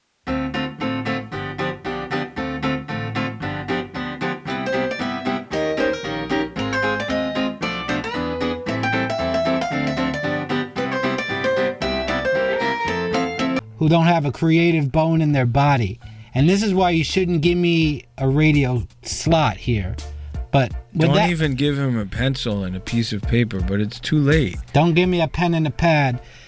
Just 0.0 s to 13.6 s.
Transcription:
0.27 D2 D3 A3 C4 F4 A4
0.54 D3 A3 C4 F4 A4
0.78 A1 D3 A3 C4 F4 A4
1.05 D3 A3 C4 F4 A4
1.31 G1 D3 F3 B3 D4 G4
1.58 D3 F3 B3 D4 G4
1.84 B1 D3 F3 B3 D4 G4
2.10 C2 D3 F3 B3 D4 G4
2.36 D2 D3 A3 C4 F4 A4
2.62 D3 A3 C4 F4 A4
2.88 A1 D3 A3 C4 F4 A4
3.15 D3 A3 C4 F4 A4
3.40 G1 D3 F3 B3 D4 G4
3.68 D3 F3 B3 D4 G4
3.94 D2 D3 F3 B3 D4 G4
4.21 D3 F3 B3 D4 G4
4.45 C2 C3 G3 B3 E4 G4
4.50 B4
4.66 C5
4.72 C3 G3 B3 E4 G4
4.91 D5
4.98 G1 C3 G3 B3 E4 G4 E5
5.25 C3 G3 B3 E4 G4
5.50 D#2 D#3 A#3 C#4 G4 A#4 D#5
5.77 D#3 A#3 C#4 G4 A#4 C5
5.93 A#4
6.03 A#1 D#3 A#3 C#4 G4 A#4
6.29 D#3 A#3 C#4 G4 A#4
6.56 G#1 G#3 C4 F4 G#4 A#4
6.73 C5
6.82 G#3 C4 F4 G#4
7.00 D5
7.08 D#2 G#3 C4 F4 G#4 D#5
7.35 G#3 C4 F4 G#4
7.61 B1 B2 F3 A3 D4 A4 D5
7.88 B2 F3 A3 D4 A4 C5
8.04 B4
8.14 E2 E3 B3 D4 G#4
8.41 E3 B3 D4 G#4
8.66 A1 E3 G3 C4 E4 A4 E5
8.83 G5
8.92 E3 G3 C4 E4 A4
9.10 E5
9.18 E2 E3 G3 C4 E4 A4
9.34 E5
9.45 E3 G3 C4 E4 A4
9.61 F5
9.71 D2 D3 F3 C4 D4 A4
9.87 E5
9.97 D3 F3 C4 D4 A4
10.14 D5
10.23 G1 D3 F3 B3 D4 G4
10.49 D3 F3 B3 D4 G4
10.75 C2 C3 G3 B3 E4 G4 B4
10.91 C5
11.03 C3 G3 B3 E4 G4
11.18 D5
11.28 G1 C3 G3 B3 E4 G4
11.44 C5
11.56 C3 G3 B3 E4 G4
11.81 C2 C3 G3 B3 E4 G4 E5
12.07 C3 G3 B3 E4 G4 D5
12.25 C5
12.32 C2 C3 G3 A#3 E4 G4
12.48 G4
12.53 A4
12.59 C3 G3 A#3 E4 G4 A#4
12.85 F2 F3 C4 E4 A4
13.11 E2 F3 C4 E4 A4 F5
13.38 D2 F3 C4 E4 A4 E5

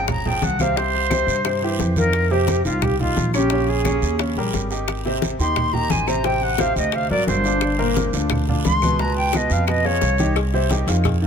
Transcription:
Already playing: G#1 F3 F4 G#4
0.08 A#5, high bongo, high conga, low conga, long guiro, claves
0.25 F3 F4 G#4 G5, high bongo, high conga, low conga
0.42 C2 F#5, high bongo, low bongo, high conga, short guiro
0.59 C3 C4 C5 F5, high bongo, high conga, short guiro, claves
0.77 C3 C4 C5, high bongo, high conga, long guiro
0.94 high bongo, high conga
1.10 C3 C4 C5, high bongo, high conga, short guiro, claves
1.27 G2, short guiro
1.45 C3 C4 C5, high bongo, high conga, long guiro, claves
1.62 E3 E4 G4, high bongo, high conga
1.79 F2, high bongo, low bongo, high conga, short guiro
1.96 D#3 D#4 F4 A#4, high bongo, high conga, short guiro
2.13 high bongo, high conga, long guiro, claves
2.30 C3 C4 G4 C5, high bongo, high conga
2.48 high bongo, high conga, short guiro
2.65 C2 D#3 D#4 F4, high conga, short guiro
2.82 G4, high bongo, high conga, low conga, long guiro, claves
3.00 D#3 D#4 F4, high bongo, high conga, low conga
3.16 A#1, high bongo, low bongo, high conga, short guiro
3.34 C#3 C#4 G4 C#5, high bongo, short guiro, claves
3.50 C#3 C#4 C#5, high bongo, high conga, long guiro
3.68 G#4, high bongo, high conga
3.85 C#3 C#4 C#5, high bongo, high conga, short guiro, claves
4.02 D#2, short guiro
4.19 C#3 C#4 C#5, high bongo, high conga, long guiro, claves
4.36 A#1 G3 G4 A#4, high bongo, high conga
4.53 G#1, high bongo, low bongo, high conga, short guiro
4.70 D#3 D#4 G4, high bongo, short guiro
4.88 high bongo, high conga, long guiro, claves
5.05 C3 C4 C5, high bongo, high conga
5.22 high bongo, high conga, short guiro
5.39 D#2 D#3 D#4 G4 C6, high conga, short guiro
5.56 high bongo, high conga, low conga, long guiro, claves
5.73 D#3 D#4 G4 A#5, high bongo, high conga, low conga
5.90 A1 G#5, high bongo, low bongo, high conga, short guiro
6.07 C3 C4 C5 A#5, high bongo, short guiro, claves
6.24 C3 C4 C5 G5, high bongo, high conga, long guiro
6.41 F#5, high bongo, high conga
6.58 C3 C4 C5 F5, high bongo, high conga, short guiro, claves
6.76 D2 D#5, short guiro
6.92 C3 C4 C5 F5, high bongo, high conga, long guiro, claves
7.10 G#1 F#3 F#4 A#4 D5, high bongo, high conga
7.27 G1 C5, high bongo, low bongo, high conga, short guiro
7.44 D3 D4 F4, high bongo, short guiro
7.61 high bongo, high conga, long guiro, claves
7.78 A#2 A#3 A#4, high bongo, high conga
7.96 high bongo, high conga, short guiro
8.13 D2 D3 D4 F4, high conga, short guiro
8.30 high bongo, high conga, low conga, long guiro, claves
8.47 D3 D4 F4, high bongo, high conga, low conga
8.65 C#2 C6, high bongo, low bongo, high conga, short guiro
8.82 B2 B3 B4, high bongo, high conga, short guiro, claves
8.99 B2 B3 B4 A#5, high bongo, high conga, long guiro
9.17 G5, high bongo, high conga
9.33 B2 B3 B4 D#5, high bongo, high conga, short guiro, claves
9.50 F2 F5, short guiro
9.67 B2 B3 B4 D#5, high bongo, high conga, long guiro, claves
9.84 F3 F4 G#4 C#5, high bongo, high conga
10.01 C2, high bongo, low bongo, high conga, short guiro
10.18 D#3 D#4 G4, high bongo, high conga, short guiro
10.36 cowbell, high conga, long guiro, claves
10.54 C3 C4 C5, high conga
10.70 D#3 D#4 G4, cowbell, high conga, short guiro
10.87 F2 D#3 D#4 F4, cowbell, high conga, short guiro
11.04 cowbell, high conga, low conga, long guiro, claves
11.22 D#3 D#4 F4, high conga

